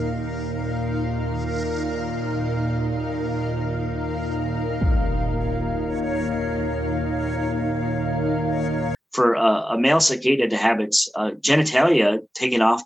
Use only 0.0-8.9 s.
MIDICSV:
0, 0, Header, 1, 5, 480
1, 0, Start_track
1, 0, Tempo, 500000
1, 8591, End_track
2, 0, Start_track
2, 0, Title_t, "Synth texture"
2, 0, Program_c, 0, 99
2, 0, Note_on_c, 0, 70, 74
2, 4641, Note_on_c, 0, 73, 79
2, 4648, Note_off_c, 0, 70, 0
2, 8591, Note_off_c, 0, 73, 0
2, 8591, End_track
3, 0, Start_track
3, 0, Title_t, "Ambient pad"
3, 0, Program_c, 1, 92
3, 0, Note_on_c, 1, 63, 75
3, 0, Note_on_c, 1, 70, 53
3, 0, Note_on_c, 1, 77, 61
3, 8591, Note_off_c, 1, 63, 0
3, 8591, Note_off_c, 1, 70, 0
3, 8591, Note_off_c, 1, 77, 0
3, 8591, End_track
4, 0, Start_track
4, 0, Title_t, "Synth drone"
4, 0, Program_c, 2, 95
4, 0, Note_on_c, 2, 39, 65
4, 0, Note_on_c, 2, 46, 69
4, 4639, Note_off_c, 2, 46, 0
4, 4641, Note_off_c, 2, 39, 0
4, 4650, Note_on_c, 2, 46, 71
4, 4652, Note_on_c, 2, 39, 66
4, 8591, Note_off_c, 2, 39, 0
4, 8591, Note_off_c, 2, 46, 0
4, 8591, End_track
5, 0, Start_track
5, 0, Title_t, "Impact"
5, 0, Program_c, 3, 103
5, 4622, Note_on_c, 3, 60, 73
5, 4849, Note_off_c, 3, 60, 0
5, 8591, End_track
0, 0, End_of_file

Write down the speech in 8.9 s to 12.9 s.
for a, a male cicada to have its uh, genitalia taken off